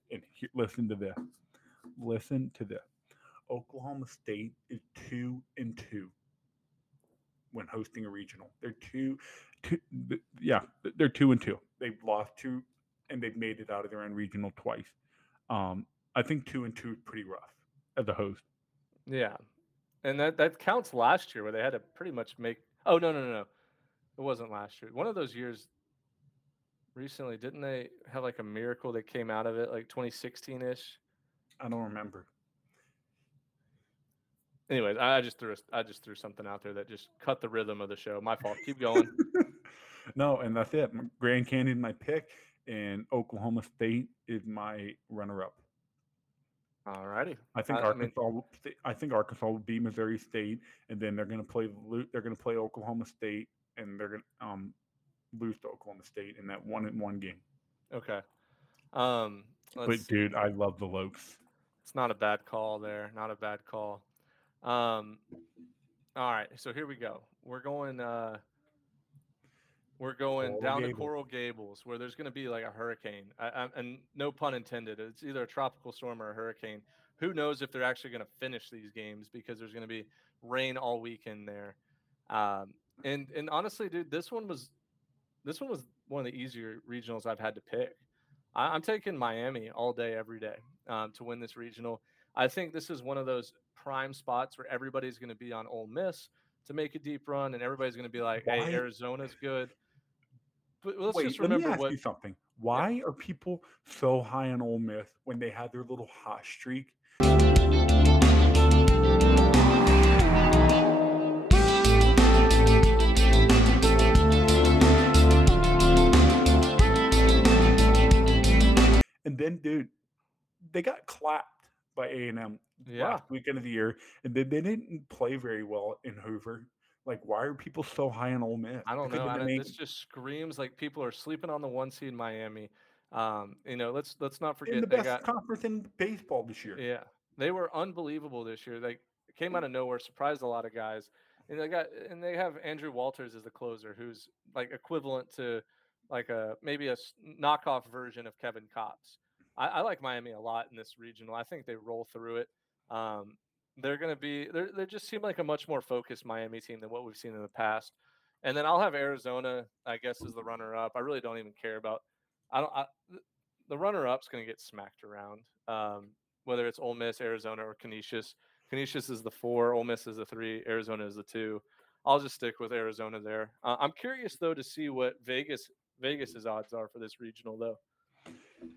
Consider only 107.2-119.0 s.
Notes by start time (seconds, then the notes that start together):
Already playing: D3 A3 C4 F4 G4 E5
107.23 D2 D4, open hi-hat
107.40 D4, closed hi-hat
107.56 D2 D4, kick, closed hi-hat
107.73 A4
107.89 D2 D4, closed hi-hat
108.05 A4, closed hi-hat
108.22 D2 F4, snare, closed hi-hat
108.39 D4
108.55 D2 D4 A4, open hi-hat
108.71 D4, closed hi-hat
108.88 C2 C3 F3 G3 A#3 C4 D4, kick, closed hi-hat, noise sweep
109.05 G4
109.21 C2 C4, closed hi-hat
109.37 G4, closed hi-hat
109.54 C2 E4 G4, snare, closed hi-hat
109.70 C4
109.87 C2 C4, open hi-hat
110.03 C4, closed hi-hat
110.19 E1 E3 B3 D#4 F#4 G#4, kick, closed hi-hat
110.36 B3
110.53 B1 E3, closed hi-hat
110.69 B3, snare, closed hi-hat
111.51 A1 A3 C4 G4, kick, closed hi-hat, crash, tambourine
111.68 E4, closed hi-hat, tambourine
111.85 A1 A3, closed hi-hat, tambourine
112.01 E4, closed hi-hat, tambourine
112.18 A1 C4 A4, snare, closed hi-hat, tambourine
112.34 A3, tambourine
112.51 A1 A3, open hi-hat, tambourine
112.67 A3, closed hi-hat, tambourine
112.83 A1 A3, kick, closed hi-hat, tambourine
113.00 E4, closed hi-hat, tambourine
113.16 A1 A3, closed hi-hat, tambourine
113.33 E4, closed hi-hat, tambourine
113.49 A1 C4, snare, closed hi-hat, tambourine
113.66 A3, closed hi-hat, tambourine
113.82 A1 A3 A4, open hi-hat, tambourine
113.99 A3, closed hi-hat, tambourine
114.15 D2 D3 D4 F4 E5, kick, closed hi-hat, tambourine
114.32 A4, closed hi-hat, tambourine
114.48 D2 D4, closed hi-hat, tambourine
114.65 A4, closed hi-hat, tambourine
114.81 D2 F4 A4, snare, closed hi-hat, tambourine
114.98 D4, tambourine
115.14 D2 D4, open hi-hat, tambourine
115.31 D4, closed hi-hat, tambourine
115.47 D1 D4 F4, kick, closed hi-hat, tambourine
115.64 A4, closed hi-hat, tambourine
115.80 D1 D4, closed hi-hat, tambourine
115.97 A4, closed hi-hat, tambourine
116.13 D2 F4, snare, closed hi-hat, tambourine
116.30 D4, closed hi-hat, tambourine
116.46 D2 D4, open hi-hat, tambourine
116.63 D4, closed hi-hat, tambourine
116.79 A1 G3 A3 A4, kick, closed hi-hat, tambourine
116.96 E4, closed hi-hat, tambourine
117.12 A1 A3, closed hi-hat, tambourine
117.29 E4, closed hi-hat, tambourine
117.45 A1 C4 A4, snare, closed hi-hat, tambourine
117.62 A3, tambourine
117.78 A1 A3, open hi-hat, tambourine
117.95 A3, closed hi-hat, tambourine
118.11 A1 A3, kick, closed hi-hat, tambourine
118.27 E4, closed hi-hat, tambourine
118.44 A1 A3, closed hi-hat, tambourine
118.61 E4, closed hi-hat, tambourine
118.77 A1 C4, snare, closed hi-hat, tambourine
118.93 A3, closed hi-hat, tambourine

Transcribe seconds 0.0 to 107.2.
And he, listen to this. Listen to this. Oklahoma State is two and two when hosting a regional. They're two, two yeah, they're two and two. They've lost two and they've made it out of their own regional twice. Um, I think two and two is pretty rough as a host. Yeah. And that, that counts last year where they had to pretty much make. Oh, no, no, no, no. It wasn't last year. One of those years recently, didn't they have like a miracle that came out of it, like 2016 ish? I don't remember. Anyways, I just threw a, I just threw something out there that just cut the rhythm of the show. My fault. Keep going. no, and that's it. Grand Canyon my pick, and Oklahoma State is my runner-up. All righty. I think I, Arkansas. I, mean, I think Arkansas will beat Missouri State, and then they're going to play. They're going to play Oklahoma State, and they're going to um, lose to Oklahoma State in that one in one game. Okay. Um, but dude, I love the Lopes. It's not a bad call there. Not a bad call. Um, all right, so here we go. We're going. Uh, we're going Coral down Gables. to Coral Gables, where there's going to be like a hurricane, I, I, and no pun intended. It's either a tropical storm or a hurricane. Who knows if they're actually going to finish these games because there's going to be rain all weekend there. Um, and and honestly, dude, this one was this one was one of the easier regionals I've had to pick. I, am taking Miami all day, every day um, to win this regional. I think this is one of those prime spots where everybody's going to be on Ole Miss to make a deep run, and everybody's going to be like, "Hey, Arizona's good." But let's Wait, just remember let me ask what, you something. Why yeah. are people so high on Ole Miss when they had their little hot streak,